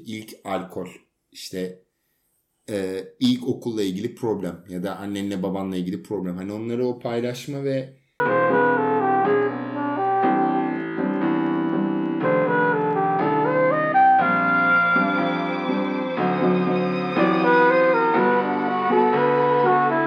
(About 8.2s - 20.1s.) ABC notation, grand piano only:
X:1
M:4/4
L:1/8
Q:1/4=121
K:G
V:1 name="Grand piano" clef=bass
E,,,4 B,,,4 | A,,,4 E,,4 | =F,,,4 C,,4 | _B,,,4 =F,,4 |
D,,4 A,,,4 | G,,,4 D,,4 |]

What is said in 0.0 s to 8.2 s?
İlk alkol işte e, ilk okulla ilgili problem ya da annenle babanla ilgili problem. Hani onları o paylaşma ve